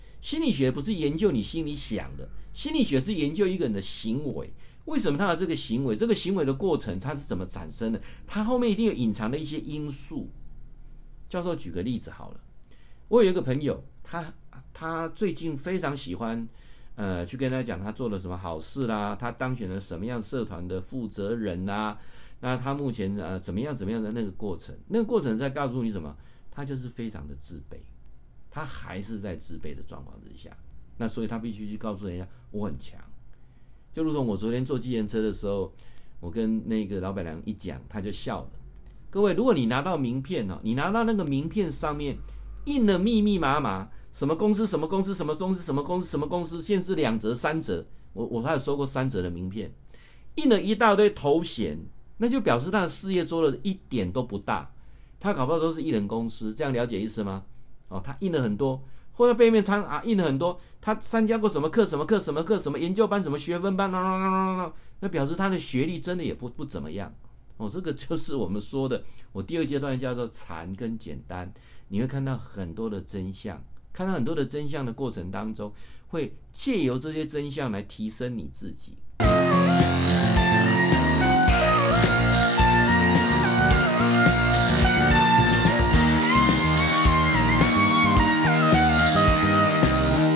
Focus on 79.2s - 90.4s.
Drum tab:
CC |----------------|x---------------|----------------|x---------------|
HH |o-o-o-o-o-o-o-o-|--o-o-o-o-o-o-o-|o-o-o-o-o-o-----|--o-o-o-o-o-o-o-|
SD |----o-------o---|----o----oo-o---|----o--------oo-|----o--o----o---|
T1 |----------------|----------------|------------o---|----------------|
FT |----------------|----------------|---------------o|----------------|
BD |o-------o-------|o-------o-------|o-------o-o-----|o-------o-------|

CC |----------------|
HH |o-o-o-o-o-o-o-o-|
SD |----o-------o---|
T1 |----------------|
FT |----------------|
BD |o-------o-------|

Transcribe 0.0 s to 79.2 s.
心理学不是研究你心里想的，心理学是研究一个人的行为。为什么他的这个行为，这个行为的过程，他是怎么产生的？他后面一定有隐藏的一些因素。教授举个例子好了，我有一个朋友，他他最近非常喜欢，呃，去跟他讲他做了什么好事啦，他当选了什么样社团的负责人啦。那他目前呃怎么样怎么样的那个过程，那个过程在告诉你什么？他就是非常的自卑，他还是在自卑的状况之下。那所以他必须去告诉人家我很强。就如同我昨天坐计程车的时候，我跟那个老板娘一讲，他就笑了。各位，如果你拿到名片哦，你拿到那个名片上面印了密密麻麻，什么公司什么公司什么公司什么公司什么公司，限是两折三折，我我还有收过三折的名片，印了一大堆头衔。那就表示他的事业做了一点都不大，他搞不好都是艺人公司，这样了解意思吗？哦，他印了很多，或者背面参啊印了很多，他参加过什么课什么课什么课什么研究班什么学分班，那表示他的学历真的也不不怎么样。哦，这个就是我们说的，我第二阶段叫做禅跟简单，你会看到很多的真相，看到很多的真相的过程当中，会借由这些真相来提升你自己。